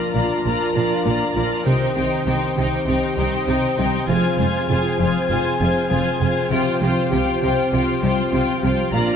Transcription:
Already playing: F3 D4 F4 A#4 D5 A#5
0.14 A#1 A#2 A#3 F4 D5 A#5
0.45 A#1 A#2 F4 D5 A#5
0.75 A#1 A#2 F4 D5 A#5
1.06 A#1 A#2 A#3 F4 D5 A#5
1.36 A#1 A#2 F4 D5 A#5
1.66 C2 C3 D#3 C4 D#4 G4 C5 G5
1.96 C2 C3 D#3 D#4 C5 G5
2.27 C2 C3 C4 D#4 C5 G5
2.57 C2 C3 D#4 C5 G5
2.87 C2 C3 D#4 C5 G5
3.17 C2 C3 G3 D#4 C5 G5
3.48 C2 C3 D#4 C5 G5
3.78 C2 C3 G3 D#4 C5 G5
4.08 F1 F2 F3 F4 G#4 C5 G#5
4.38 F1 F2 G#3 F4 C5 G#5
4.69 F1 F2 F4 C5 G#5
4.99 F1 F2 F3 F4 C5 G#5
5.29 F1 F2 F4 C5 G#5
5.59 F1 F2 C4 F4 C5 G#5
5.90 F1 F2 F3 F4 C5 G#5
6.21 F1 F2 C4 F4 C5 G#5
6.51 C2 C3 C4 F4 G4 C5 G5
6.81 C2 C3 F3 F4 C5 G5
7.12 C2 C3 C4 F4 C5 G5
7.42 C2 C3 F4 C5 G5
7.72 C2 C3 F4 C5 G5
8.03 C2 C3 G3 F4 C5 G5
8.33 C2 C3 F4 C5 G5
8.63 C2 C3 G3 F4 C5 G5
8.93 A#1 A#2 A#3 D4 F4 A#4 D5 A#5

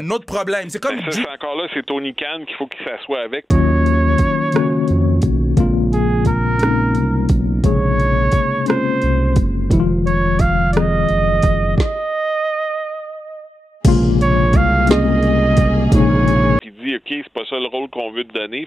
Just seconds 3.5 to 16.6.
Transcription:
Already playing: F3 A#3 C#4 D#4 F#4
3.50 D#2 D#3 F#3 A#3 C#4 F4 C#5, kick, closed hi-hat
3.86 closed hi-hat
4.18 F2, kick, closed hi-hat
4.52 C#3 D#3 A#3 C#4 F#4, cross-stick, closed hi-hat
4.88 F2, closed hi-hat
5.22 B1, kick, closed hi-hat
5.56 A#1 C#3 G#3 A#3 C4 F4, kick, closed hi-hat
5.93 G#4, closed hi-hat
6.25 A#4, kick, closed hi-hat
6.59 G#3 A#3 C4 C#4 D#4, cross-stick, closed hi-hat
6.95 C2, closed hi-hat
7.29 B1, kick, closed hi-hat
7.63 A#1 C3 G#3 A#3 G#4 C#5, kick, closed hi-hat
7.69 C#3
8.00 closed hi-hat
8.32 C2, kick, closed hi-hat
8.66 G#3 A#3 C4 C#4 F4 C5, cross-stick, closed hi-hat
9.02 C2, closed hi-hat
9.36 F#1, kick, closed hi-hat
9.70 F1 C3 D#3 F3 G#3 E4, kick, closed hi-hat
9.80 F4
10.06 C#5, closed hi-hat
10.39 F5, kick, closed hi-hat
10.73 D#3 F3 G#3 C4 D#5, cross-stick, closed hi-hat
10.77 G#4
11.09 F#1, closed hi-hat
11.42 F#1, kick, closed hi-hat
11.77 D#5, kick, snare
13.84 A#1 A#2 C3 C#3 G#3 A#3 F4 G#4, kick, closed hi-hat, crash
14.21 C#5, closed hi-hat
14.53 C2 F5, kick, closed hi-hat
14.87 G#3 A#3 C4 C#4 G#4 D#5, snare, closed hi-hat
15.23 closed hi-hat
15.57 kick, closed hi-hat
15.86 D#5
15.91 A#1 C3 G#3 A#3 C#5, kick, closed hi-hat
15.95 C#3 D#4
16.28 closed hi-hat

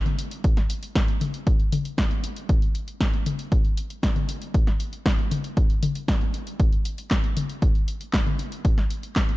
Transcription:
0.06 closed hi-hat, high tom
0.19 closed hi-hat
0.31 closed hi-hat
0.44 kick, closed hi-hat
0.57 snare, closed hi-hat
0.70 closed hi-hat
0.83 closed hi-hat
0.95 kick, snare, closed hi-hat
1.08 closed hi-hat
1.21 closed hi-hat, high tom
1.34 closed hi-hat
1.47 kick, closed hi-hat
1.60 closed hi-hat
1.72 closed hi-hat, high tom
1.85 closed hi-hat
1.98 kick, snare, closed hi-hat
2.11 closed hi-hat
2.24 closed hi-hat
2.36 closed hi-hat
2.49 kick, closed hi-hat
2.62 closed hi-hat
2.75 closed hi-hat
2.88 closed hi-hat
3.01 kick, snare, closed hi-hat
3.13 closed hi-hat
3.26 closed hi-hat, high tom
3.39 closed hi-hat
3.52 kick, closed hi-hat
3.65 closed hi-hat
3.77 closed hi-hat
3.90 closed hi-hat
4.03 kick, snare, closed hi-hat
4.16 closed hi-hat, high tom
4.29 closed hi-hat
4.42 closed hi-hat
4.54 kick, closed hi-hat
4.67 snare, closed hi-hat
4.80 closed hi-hat
4.93 closed hi-hat
5.06 kick, snare, closed hi-hat
5.19 closed hi-hat
5.31 closed hi-hat, high tom
5.44 closed hi-hat
5.57 kick, closed hi-hat
5.70 closed hi-hat
5.83 closed hi-hat, high tom
5.95 closed hi-hat
6.08 kick, snare, closed hi-hat
6.21 closed hi-hat
6.34 closed hi-hat
6.47 closed hi-hat
6.60 kick, closed hi-hat
6.73 closed hi-hat
6.85 closed hi-hat
6.98 closed hi-hat
7.11 kick, snare, clap, closed hi-hat
7.24 closed hi-hat
7.37 closed hi-hat, high tom
7.50 closed hi-hat
7.62 kick, closed hi-hat
7.75 closed hi-hat
7.88 closed hi-hat
8.01 closed hi-hat
8.13 kick, snare, clap, closed hi-hat
8.26 closed hi-hat, high tom
8.39 closed hi-hat
8.52 closed hi-hat
8.65 kick, closed hi-hat
8.78 snare, closed hi-hat
8.90 closed hi-hat
9.03 closed hi-hat
9.16 kick, snare, clap, closed hi-hat
9.29 closed hi-hat

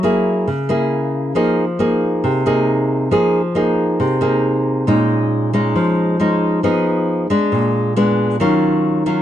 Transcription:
Already playing: F#3
0.03 A#3 E4 G#4
0.47 C#3
0.69 A#3 E4 G#4
1.35 F3 A#3 D#4 G#4
1.79 A#3 D#4 G#4
2.24 C3
2.46 A#3 D#4 G#4
3.11 F3 A#3 D#4 G#4
3.55 A#3 D#4 G#4
4.00 C3
4.21 A#3 D#4 G#4
4.87 A#2 G#3 C#4 D#4
5.53 G#3 C#4 D#4
5.75 F3
6.20 G#3 C#4 D#4
6.63 F3 B3 D#4 G#4
7.30 G#3 D4
7.52 A#2
7.96 G#3 B3 D4
8.40 D#3 F#3 C#4 F4
9.06 F#3 C#4 F4

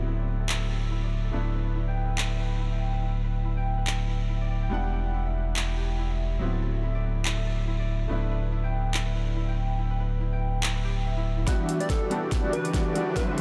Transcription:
Already playing: D1 F#3 B3 C4 E4 G4 A4 E5
0.07 E4
0.18 D5
0.40 A4
0.49 E4, clap
0.70 A4
0.91 E4
1.03 D5
1.24 A4
1.31 D1 A3 B3 D4 E4
1.55 B4
1.76 E4
1.88 G5
2.09 B4
2.18 E4, clap
2.39 B4
2.60 E4
2.72 G5
2.93 B4
3.03 E4
3.24 B4
3.45 E4
3.57 G5
3.78 B4
3.87 E4, clap
4.08 E4
4.29 E4
4.41 D5
4.51 D5
4.62 G5
4.70 E1 G3 B3 D4 E4 F#5
4.83 G4
4.93 G4
5.14 E4
5.26 E5
5.56 E4, clap
5.68 G4
5.77 G4
5.98 E4
6.10 E5
6.39 D1 F#3 B3 C4 E4
6.43 E4
6.52 A4
6.62 A4
6.83 E4
6.95 D5
7.25 E4, clap
7.37 A4
7.47 A4
7.68 E4
7.79 D5
8.08 D1 A3 B3 D4 E4
8.12 E4
8.22 B4
8.31 B4
8.52 E4
8.64 G5
8.94 E4, clap
9.06 B4
9.15 B4
9.36 E4
9.48 G5
9.79 E4
9.90 B4
10.00 B4
10.21 E4
10.33 G5
10.63 E4, clap
10.75 B4
10.84 G4
11.05 E5
11.17 E4
11.38 E4
11.46 E1 E3 G3 B3 D4 F#4 G4 E5, kick, snare, closed hi-hat, riser
11.69 closed hi-hat
11.79 G3 B3 D4 G4 D5, closed hi-hat
11.90 A4, kick, snare, closed hi-hat
12.10 E1 E3 G3 B3 D4 F#4 G4 A4 D5, closed hi-hat
12.32 kick, snare, closed hi-hat
12.43 G3 B3 D4 F#4
12.53 B4, closed hi-hat
12.65 closed hi-hat
12.73 G3 B3 D4 F#4, kick, snare, closed hi-hat
12.95 G3 B3 D4 F#4, closed hi-hat
13.16 D3 F#3 B3 C4 D4 E4 F#4 B4 C5 E5, kick, snare, closed hi-hat

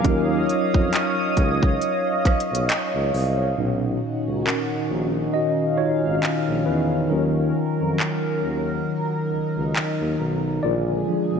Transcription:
Already playing: F5
0.01 D#2 F#3 C#4 C#5 D#5 D#6, kick, closed hi-hat
0.06 D#4 F4
0.10 A#4
0.49 closed hi-hat
0.74 F2, kick
0.93 clap, closed hi-hat
1.37 C#2, kick, closed hi-hat
1.63 kick
1.82 closed hi-hat
2.25 B1, kick, cross-stick, closed hi-hat
2.40 closed hi-hat
2.51 B1, closed hi-hat
2.69 clap, closed hi-hat
2.95 C#2
3.14 C2, open hi-hat
3.57 B1 A#2 D#3 C#4 D#4 F#4
4.28 C#2
4.45 C#4 A#4, clap
4.91 A#1
5.34 F#4 D#5 F5
5.78 G#1 F4 C#5
6.04 G#1
6.23 clap
6.48 A#1
6.66 E2 D#4 B4
7.10 D#2 F#3 C#4 F4 A#4
7.81 F2
8.00 clap
8.43 D#2
8.87 D#4
9.31 C#2
9.57 C#2
9.76 clap
10.01 D#2
10.20 B1
10.63 A#1 D3 F3 G#3 F4 G#4 D5
11.08 F3 G#3 D4
11.34 B1

